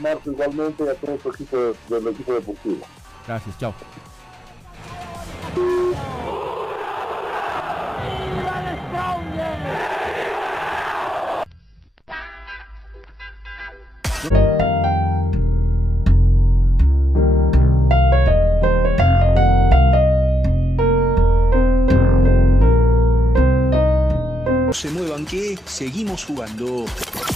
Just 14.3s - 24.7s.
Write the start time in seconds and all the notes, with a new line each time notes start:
Already playing: G1 D#3 G3 A#3
14.35 D#5
14.44 muted upright bass stroke
14.59 F2 F5
14.84 G5
15.33 E1
16.06 F1
16.79 C#2
17.15 D#3 G3 A#3
17.53 C2
17.91 F5
18.12 C#5
18.26 E1 D#5
18.62 D#3 G3 A#3 C5
18.85 C#5
18.98 F1 F5
19.21 D#5
19.34 D#3 G3 A#3 F#5
19.71 C2 F5
19.93 D#5
20.44 F1
20.79 A#3 A#4
21.17 E1
21.52 C4 C5
21.88 F1 D#3 G3 A#3 C4 C5
22.25 C4 C5
22.61 A#1 A#3 A#4
23.35 C2 C4 C5
23.72 D#4 D#5
24.10 E1
24.46 C4 C5
24.68 A#4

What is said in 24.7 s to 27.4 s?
se muevan que seguimos jugando.